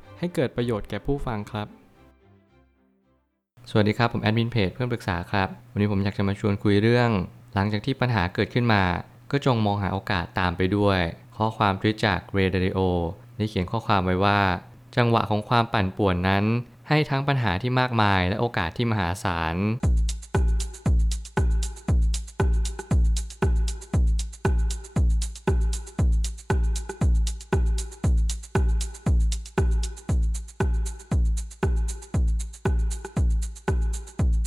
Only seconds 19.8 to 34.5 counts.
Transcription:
19.83 kick loud
19.83 cabasa soft
19.97 cabasa soft
20.09 closed hi-hat medium
20.09 cabasa medium
20.23 cabasa soft
20.35 kick loud
20.35 cross-stick medium
20.35 cabasa soft
20.48 cabasa soft
20.60 closed hi-hat medium
20.60 cabasa medium
20.74 cabasa soft
20.86 kick loud
20.86 cabasa soft
20.99 cabasa soft
21.12 closed hi-hat medium
21.12 cabasa medium
21.25 closed hi-hat soft
21.25 cabasa soft
21.37 kick loud
21.37 cross-stick medium
21.37 cabasa soft
21.51 cabasa soft
21.63 closed hi-hat medium
21.63 cabasa medium
21.76 cabasa soft
21.88 kick loud
21.88 cabasa soft
22.02 cabasa soft
22.14 closed hi-hat medium
22.14 cabasa medium
22.28 cabasa soft
22.40 kick loud
22.40 cross-stick medium
22.40 cabasa soft
22.53 cabasa soft
22.65 closed hi-hat medium
22.65 cabasa medium
22.79 cross-stick soft
22.79 cabasa soft
22.91 kick loud
22.91 cabasa soft
23.05 cabasa soft
23.17 closed hi-hat medium
23.17 cabasa medium
23.30 closed hi-hat soft
23.30 cabasa soft
23.42 kick loud
23.42 cross-stick medium
23.42 cabasa soft
23.56 cabasa soft
23.68 closed hi-hat medium
23.68 cabasa medium
23.82 cabasa soft
23.94 kick loud
23.94 cabasa soft
24.07 cabasa soft
24.19 closed hi-hat medium
24.19 cabasa medium
24.33 cabasa soft
24.45 kick loud
24.45 cross-stick medium
24.45 cabasa soft
24.59 cabasa soft
24.71 closed hi-hat medium
24.71 cabasa medium
24.84 cabasa soft
24.96 kick loud
24.96 cabasa soft
25.10 cabasa soft
25.22 closed hi-hat medium
25.22 cabasa medium
25.36 closed hi-hat soft
25.36 cabasa soft
25.47 kick loud
25.47 cross-stick medium
25.47 cabasa soft
25.61 cabasa soft
25.73 closed hi-hat medium
25.73 cabasa medium
25.87 cabasa soft
25.99 kick loud
25.99 cabasa soft
26.12 cabasa soft
26.24 closed hi-hat medium
26.24 cabasa medium
26.38 cabasa soft
26.50 kick loud
26.50 cross-stick medium
26.50 cabasa soft
26.64 cabasa soft
26.76 closed hi-hat medium
26.76 cabasa medium
26.89 cross-stick soft
26.89 cabasa soft
27.01 kick loud
27.01 cabasa soft
27.15 cabasa soft
27.27 closed hi-hat medium
27.27 cabasa medium
27.41 closed hi-hat soft
27.41 cabasa soft
27.53 kick loud
27.53 cross-stick medium
27.53 cabasa soft
27.66 cabasa soft
27.78 closed hi-hat medium
27.78 cabasa medium
27.92 cabasa soft
28.04 kick loud
28.04 cabasa soft
28.18 cabasa soft
28.30 closed hi-hat medium
28.30 cabasa medium
28.43 cabasa soft
28.55 kick loud
28.55 cross-stick medium
28.55 cabasa soft
28.69 cabasa soft
28.81 closed hi-hat medium
28.81 cabasa medium
28.94 cabasa soft
29.06 kick loud
29.06 cabasa soft
29.20 cabasa soft
29.32 closed hi-hat medium
29.32 cabasa medium
29.46 closed hi-hat soft
29.46 cabasa soft
29.58 kick loud
29.58 cross-stick medium
29.58 cabasa soft
29.71 cabasa soft
29.83 closed hi-hat medium
29.83 cabasa medium
29.97 cabasa soft
30.09 kick loud
30.09 cabasa soft
30.23 cabasa soft
30.35 cabasa medium
30.48 cabasa soft
30.60 kick loud
30.60 cross-stick medium
30.60 cabasa soft
30.74 cabasa soft
30.86 cabasa medium
31.00 cabasa soft
31.12 kick loud
31.12 cabasa soft
31.25 cabasa soft
31.37 cabasa medium
31.51 cabasa soft
31.63 kick loud
31.63 cross-stick medium
31.63 cabasa soft
31.76 cabasa soft
31.89 cabasa medium
32.02 cabasa soft
32.14 kick loud
32.14 cabasa soft
32.28 cabasa soft
32.40 cabasa medium
32.53 cabasa soft
32.65 kick loud
32.65 cross-stick medium
32.65 cabasa soft
32.79 cabasa soft
32.91 cabasa medium
33.05 cross-stick soft
33.05 cabasa soft
33.17 kick loud
33.17 cabasa soft
33.30 cabasa soft
33.42 cabasa medium
33.56 cabasa soft
33.68 kick loud
33.68 cross-stick medium
33.68 cabasa soft
33.82 cabasa soft
33.94 cabasa medium
34.07 cabasa soft
34.19 kick loud
34.19 cabasa soft
34.33 cabasa soft

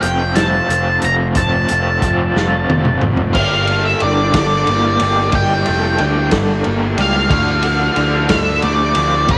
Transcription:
0.00 0.60 F1 medium
0.00 0.38 F3 medium
0.00 3.31 A3 medium
0.00 3.31 F4 medium
0.00 1.34 C5 medium
0.00 0.33 G5 medium
0.00 closed hi-hat medium
0.05 0.38 A3 medium
0.05 0.36 C4 medium
0.05 0.36 F4 medium
0.36 0.68 F3 medium
0.36 0.70 A3 medium
0.36 0.70 C4 medium
0.36 0.70 F4 medium
0.36 1.05 A5 loud
0.36 snare loud
0.36 closed hi-hat medium
0.69 0.98 F1 medium
0.69 1.35 F3 medium
0.69 1.36 A3 medium
0.69 1.37 C4 medium
0.69 1.37 F4 medium
0.69 closed hi-hat medium
1.02 1.32 F1 medium
1.02 1.14 A#5 medium
1.02 closed hi-hat medium
1.35 1.64 F1 medium
1.35 2.02 F3 loud
1.35 1.73 A3 medium
1.35 1.71 C4 medium
1.35 1.71 F4 loud
1.35 3.34 D5 medium
1.35 2.98 A5 loud
1.35 kick loud
1.35 closed hi-hat medium
1.69 1.99 F1 medium
1.69 2.04 C4 medium
1.69 2.06 F4 medium
1.69 closed hi-hat medium
1.74 2.04 A3 medium
2.02 2.30 F1 medium
2.02 2.39 F3 medium
2.02 2.39 A3 medium
2.02 2.38 C4 medium
2.02 kick medium
2.02 closed hi-hat medium
2.07 2.37 F4 medium
2.36 2.64 F1 medium
2.36 2.73 C4 medium
2.36 2.73 F4 medium
2.36 snare medium
2.40 2.71 F3 medium
2.40 2.72 A3 medium
2.69 2.97 F1 medium
2.69 3.35 F3 medium
2.69 high tom medium
2.73 3.35 A3 medium
2.73 3.36 C4 medium
2.73 3.36 F4 medium
2.85 mid tom medium
3.01 3.30 F1 loud
3.01 mid tom medium
3.17 floor tom medium
3.34 3.93 G1 medium
3.34 7.27 G3 medium
3.34 5.01 G3 medium
3.34 7.28 A#3 medium
3.34 9.26 A4 medium
3.34 3.85 F5 loud
3.34 kick loud
3.34 crash loud
3.67 4.36 A4 medium
3.67 ride medium
3.85 4.02 E5 medium
4.00 4.31 G1 medium
4.00 6.00 D4 medium
4.00 4.32 D5 medium
4.00 ride medium
4.34 4.63 G1 medium
4.34 5.66 A4 medium
4.34 5.37 D5 medium
4.34 kick medium
4.34 snare loud
4.34 ride loud
4.67 4.97 G1 medium
4.67 6.34 A#3 medium
4.67 ride medium
5.00 5.30 G1 medium
5.00 5.33 G3 medium
5.00 ride medium
5.32 5.62 G1 medium
5.32 6.95 G3 medium
5.32 6.29 G5 loud
5.32 kick loud
5.32 ride medium
5.66 5.97 F1 medium
5.66 6.31 A4 medium
5.66 ride medium
5.98 6.29 D2 medium
5.98 7.32 D4 medium
5.98 ride medium
6.31 6.61 G1 loud
6.31 7.63 A4 medium
6.31 kick medium
6.31 snare loud
6.31 ride medium
6.64 6.95 G1 medium
6.64 7.31 A#3 medium
6.64 ride medium
6.97 7.27 C#2 medium
6.97 7.30 G3 medium
6.97 ride medium
7.01 8.30 F5 medium
7.29 7.89 D2 loud
7.29 8.96 D3 medium
7.29 9.37 F3 medium
7.29 9.26 D4 medium
7.29 kick loud
7.29 ride medium
7.63 8.29 A4 medium
7.63 ride medium
7.96 8.26 D2 medium
7.96 9.29 D4 medium
7.96 ride medium
8.29 8.59 D2 loud
8.29 9.37 A4 medium
8.29 8.63 E5 loud
8.29 kick medium
8.29 snare loud
8.29 ride medium
8.62 8.92 D2 loud
8.62 9.37 A3 medium
8.62 9.31 D5 loud
8.62 ride medium
8.95 9.25 D2 medium
8.95 9.27 F3 medium
8.95 ride medium
9.27 9.37 F1 loud
9.27 9.37 F3 medium
9.27 9.37 C4 medium
9.27 9.37 A4 medium
9.27 9.37 C5 medium
9.27 kick loud
9.27 ride loud

